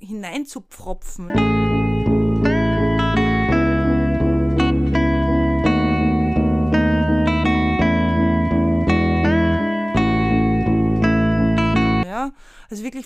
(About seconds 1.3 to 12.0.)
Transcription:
<<
  \new Staff \with { instrumentName = "Clean electric guitar" } { \time 6/8 \key a \major \tempo 4. = 56 gis'4. e'8. e'16 fis'8 | e'4. fis'8 e'4 | fis'4. dis'8. e'16 fis'8 | e'4. fis'8 e'4 |
fis'4. e'8. e'16 fis'8 | }
  \new Staff \with { instrumentName = "Felt piano" } { \time 6/8 \key a \major <a cis' gis'>8 <a cis' gis'>8 <a cis' gis'>8 <a cis' gis'>8 <a cis' gis'>8 <a cis' gis'>8 | <b cis' e'>8 <b cis' e'>8 <b cis' e'>8 <b cis' e'>8 <b cis' e'>8 <b cis' e'>8 | <a b dis'>8 <a b dis'>8 <a b dis'>8 <a b dis'>8 <a b dis'>8 <a b dis'>8 | <a cis' e'>8 <a cis' e'>8 <a cis' e'>8 <gis d' e'>8 <gis d' e'>8 <gis d' e'>8 |
<a cis' e'>8 <a cis' e'>8 <a cis' e'>8 <a cis' e'>8 <a cis' e'>8 <a cis' e'>8 | }
  \new Staff \with { instrumentName = "Fingered electric bass" } { \clef bass \time 6/8 \key a \major a,,4 a,,2 | cis,4 cis,2 | dis,4 dis,2 | e,4 e,8 e,4 r8 |
a,,4 a,,2 | }
>>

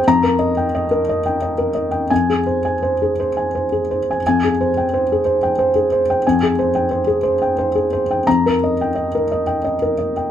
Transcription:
<<
  \new Staff \with { instrumentName = "Felt piano" } { \time 3/4 \key f \minor \tempo 4 = 88 << { bes''8 r2 r8 | aes''8 r2 r8 | aes''8 r2 r8 | r2. |
bes''8 r2 r8 | } \\ { r16 bes'16 ees''16 g''16 ees''16 bes'16 ees''16 g''16 ees''16 bes'16 ees''16 g''16 | r16 aes'16 c''16 aes''16 c''16 aes'16 c''16 aes''16 c''16 aes'16 c''16 aes''16 | r16 aes'16 c''16 g''16 c''16 aes'16 c''16 g''16 c''16 aes'16 c''16 g''16 | aes''16 aes'16 c''16 g''16 c''16 aes'16 c''16 g''16 c''16 aes'16 c''16 g''16 |
r16 bes'16 ees''16 g''16 ees''16 bes'16 ees''16 g''16 ees''16 bes'16 ees''16 g''16 | } >> }
  \new Staff \with { instrumentName = "Felt piano" } { \clef bass \time 3/4 \key f \minor f,2. | f,2. | f,2. | f,2. |
f,2. | }
>>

